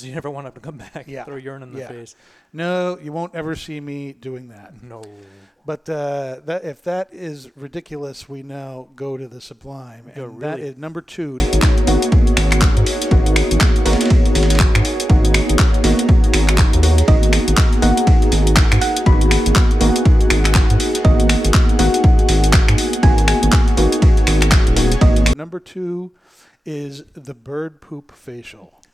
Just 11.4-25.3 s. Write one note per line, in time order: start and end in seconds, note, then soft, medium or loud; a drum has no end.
11.40 11.85 A#3 medium
11.40 11.85 B3 medium
11.40 11.85 D#4 medium
11.40 11.85 F#4 medium
11.40 25.33 G#4 medium
11.40 19.07 A#4 medium
11.40 17.07 C#5 medium
11.40 13.96 F#5 medium
11.53 11.59 G#1 medium
11.53 closed hi-hat medium
11.62 kick loud
11.62 snare loud
11.62 clap loud
11.62 ride medium
11.78 closed hi-hat soft
11.87 11.97 G#1 medium
11.87 13.09 A#3 medium
11.87 13.09 B3 medium
11.87 13.09 D#4 medium
11.87 13.09 F#4 loud
11.87 open hi-hat medium
11.87 ride medium
12.02 closed hi-hat medium
12.12 kick loud
12.12 ride medium
12.27 closed hi-hat soft
12.37 12.68 G#1 loud
12.37 finger snap medium
12.37 open hi-hat medium
12.37 ride medium
12.51 finger snap medium
12.51 clap soft
12.51 closed hi-hat medium
12.61 kick loud
12.61 snare loud
12.61 clap loud
12.61 ride medium
12.77 12.83 G#2 medium
12.77 closed hi-hat soft
12.86 open hi-hat medium
12.86 ride medium
13.01 snare medium
13.01 closed hi-hat medium
13.11 13.42 G#1 loud
13.11 13.83 A#3 medium
13.11 13.83 B3 medium
13.11 13.83 D#4 medium
13.11 13.84 F#4 medium
13.11 kick loud
13.11 ride medium
13.26 closed hi-hat medium
13.36 finger snap medium
13.36 open hi-hat medium
13.36 ride medium
13.51 13.57 G#1 medium
13.51 closed hi-hat medium
13.60 kick medium
13.60 snare loud
13.60 clap loud
13.60 ride medium
13.76 closed hi-hat soft
13.85 13.95 G#1 medium
13.85 15.07 A#3 medium
13.85 15.07 B3 medium
13.85 15.07 D#4 medium
13.85 15.07 F#4 loud
13.85 snare medium
13.85 open hi-hat medium
13.85 ride medium
13.93 17.92 A#5 medium
13.93 snare medium
13.93 ride medium
14.01 snare medium
14.01 closed hi-hat medium
14.01 ride medium
14.05 snare medium
14.05 ride medium
14.10 kick loud
14.10 ride medium
14.25 closed hi-hat soft
14.35 14.66 G#1 loud
14.35 snare medium
14.35 open hi-hat loud
14.35 ride medium
14.43 snare medium
14.43 ride medium
14.50 snare medium
14.50 closed hi-hat medium
14.50 ride medium
14.55 snare medium
14.55 ride medium
14.59 kick medium
14.59 clap loud
14.59 ride medium
14.75 14.81 G#2 medium
14.75 finger snap medium
14.75 closed hi-hat medium
14.85 open hi-hat medium
14.85 ride medium
15.00 closed hi-hat medium
15.09 15.40 G#1 medium
15.09 15.81 A#3 medium
15.09 15.82 B3 medium
15.09 15.82 D#4 medium
15.09 15.82 F#4 medium
15.09 kick loud
15.09 ride medium
15.25 closed hi-hat medium
15.34 finger snap medium
15.34 open hi-hat medium
15.34 ride medium
15.49 15.56 G#1 medium
15.49 closed hi-hat medium
15.59 kick medium
15.59 snare loud
15.59 clap loud
15.59 ride medium
15.74 closed hi-hat soft
15.83 15.93 G#1 medium
15.83 16.81 A#3 medium
15.83 16.81 B3 medium
15.83 16.81 D#4 medium
15.83 16.81 F#4 loud
15.83 snare loud
15.83 open hi-hat medium
15.83 ride medium
15.99 closed hi-hat medium
16.09 kick loud
16.09 ride medium
16.24 closed hi-hat soft
16.33 16.64 G#1 loud
16.33 finger snap medium
16.33 open hi-hat loud
16.33 ride medium
16.48 finger snap medium
16.48 clap soft
16.48 closed hi-hat medium
16.58 kick medium
16.58 snare soft
16.58 clap loud
16.58 ride medium
16.73 17.02 D#2 medium
16.73 closed hi-hat medium
16.83 16.96 A#3 medium
16.83 16.96 B3 medium
16.83 16.96 D#4 medium
16.83 16.96 F#4 medium
16.83 open hi-hat loud
16.83 ride medium
16.98 snare soft
16.98 closed hi-hat medium
17.07 17.39 G#1 medium
17.07 17.80 A#3 medium
17.07 17.80 B3 medium
17.07 17.80 D#4 medium
17.07 17.80 F#4 medium
17.07 17.29 D#5 medium
17.07 25.00 F#5 medium
17.07 kick loud
17.07 ride medium
17.23 closed hi-hat soft
17.33 finger snap medium
17.33 open hi-hat loud
17.33 ride medium
17.48 17.54 G#1 medium
17.48 closed hi-hat medium
17.57 kick loud
17.57 snare loud
17.57 clap loud
17.57 ride medium
17.73 closed hi-hat soft
17.82 17.92 G#1 medium
17.82 19.04 A#3 medium
17.82 19.04 B3 medium
17.82 19.04 D#4 medium
17.82 19.04 F#4 medium
17.82 18.03 F#5 medium
17.82 open hi-hat loud
17.82 ride medium
17.89 21.89 F#5 medium
17.97 closed hi-hat medium
18.07 kick loud
18.07 ride medium
18.22 closed hi-hat soft
18.32 18.63 G#1 loud
18.32 snare soft
18.32 open hi-hat loud
18.32 ride medium
18.47 closed hi-hat medium
18.56 kick loud
18.56 snare loud
18.56 clap loud
18.56 ride medium
18.72 18.78 G#2 medium
18.72 finger snap medium
18.72 closed hi-hat soft
18.72 ride soft
18.81 19.02 F#5 medium
18.81 open hi-hat loud
18.81 ride medium
18.96 closed hi-hat medium
19.06 19.37 G#1 loud
19.06 19.78 A#3 medium
19.06 19.78 B3 medium
19.06 19.78 D#4 medium
19.06 19.79 F#4 medium
19.06 19.46 B5 medium
19.06 kick loud
19.06 ride medium
19.21 closed hi-hat medium
19.31 finger snap medium
19.31 open hi-hat loud
19.31 ride medium
19.46 19.52 G#1 medium
19.46 closed hi-hat medium
19.55 kick loud
19.55 snare loud
19.55 clap loud
19.55 ride medium
19.71 closed hi-hat soft
19.80 19.90 G#1 medium
19.80 21.02 A#3 medium
19.80 21.02 B3 medium
19.80 21.02 D#4 medium
19.80 21.03 F#4 loud
19.80 open hi-hat loud
19.80 ride medium
19.96 closed hi-hat medium
20.05 kick loud
20.05 ride medium
20.21 closed hi-hat soft
20.30 20.61 G#1 loud
20.30 finger snap medium
20.30 open hi-hat loud
20.30 ride medium
20.45 finger snap medium
20.45 clap soft
20.45 closed hi-hat medium
20.54 kick loud
20.54 snare loud
20.54 clap loud
20.54 ride medium
20.70 20.76 G#2 medium
20.70 closed hi-hat medium
20.80 open hi-hat loud
20.80 ride medium
20.95 snare medium
20.95 closed hi-hat medium
21.04 21.36 G#1 medium
21.04 21.76 A#3 medium
21.04 21.77 B3 medium
21.04 21.77 D#4 medium
21.04 21.77 F#4 medium
21.04 21.26 D#5 medium
21.04 kick loud
21.04 ride medium
21.20 closed hi-hat soft
21.29 finger snap medium
21.29 open hi-hat loud
21.29 ride medium
21.44 21.51 G#1 medium
21.44 closed hi-hat medium
21.54 kick loud
21.54 snare loud
21.54 clap loud
21.54 ride medium
21.69 closed hi-hat soft
21.79 21.88 G#1 medium
21.79 23.00 A#3 medium
21.79 23.01 B3 medium
21.79 23.01 D#4 medium
21.79 23.01 F#4 loud
21.79 22.00 F#5 medium
21.79 open hi-hat loud
21.79 ride medium
21.86 25.33 C#5 medium
21.94 closed hi-hat medium
22.04 kick loud
22.04 ride medium
22.19 closed hi-hat soft
22.29 22.60 G#1 loud
22.29 snare soft
22.29 open hi-hat loud
22.29 ride medium
22.44 closed hi-hat medium
22.53 kick loud
22.53 snare loud
22.53 clap loud
22.53 ride medium
22.68 22.75 G#2 medium
22.68 finger snap medium
22.68 closed hi-hat soft
22.68 ride soft
22.78 open hi-hat loud
22.78 ride medium
22.93 closed hi-hat medium
23.02 23.34 G#1 medium
23.02 23.75 A#3 medium
23.02 23.75 B3 medium
23.02 23.75 D#4 medium
23.02 23.75 F#4 medium
23.02 23.26 G#5 medium
23.02 kick loud
23.02 ride medium
23.18 closed hi-hat soft
23.28 23.77 G#5 medium
23.28 finger snap medium
23.28 open hi-hat loud
23.28 ride medium
23.43 23.49 G#1 medium
23.43 closed hi-hat medium
23.52 kick loud
23.52 snare loud
23.52 clap loud
23.52 ride medium
23.68 closed hi-hat soft
23.77 23.87 G#1 medium
23.77 24.74 A#3 medium
23.77 24.75 B3 medium
23.77 24.75 D#4 medium
23.77 24.75 F#4 medium
23.77 open hi-hat loud
23.77 ride medium
23.92 closed hi-hat medium
24.02 kick loud
24.02 ride medium
24.17 closed hi-hat soft
24.27 24.58 G#1 loud
24.27 finger snap medium
24.27 open hi-hat loud
24.27 ride medium
24.41 finger snap medium
24.41 clap soft
24.41 closed hi-hat medium
24.51 kick loud
24.51 snare loud
24.51 clap loud
24.51 ride medium
24.67 24.96 D#1 medium
24.67 closed hi-hat soft
24.76 24.90 A#3 medium
24.76 24.90 B3 medium
24.76 24.90 D#4 medium
24.76 24.90 F#4 medium
24.76 snare loud
24.76 open hi-hat loud
24.76 ride medium
24.92 snare medium
24.92 closed hi-hat medium
25.01 25.32 G#1 loud
25.01 25.33 A#3 medium
25.01 25.33 B3 medium
25.01 25.33 D#4 medium
25.01 25.33 F#4 medium
25.01 25.33 D#5 medium
25.01 25.22 D#5 medium
25.01 kick loud
25.01 ride medium
25.16 closed hi-hat soft
25.26 finger snap medium
25.26 open hi-hat loud
25.26 ride medium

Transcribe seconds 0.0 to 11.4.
You never want them to come back Yeah. and throw urine in the Yeah. face. No, you won't ever see me doing that. No. But uh, that if that is ridiculous, we now go to the sublime, and really- is number two.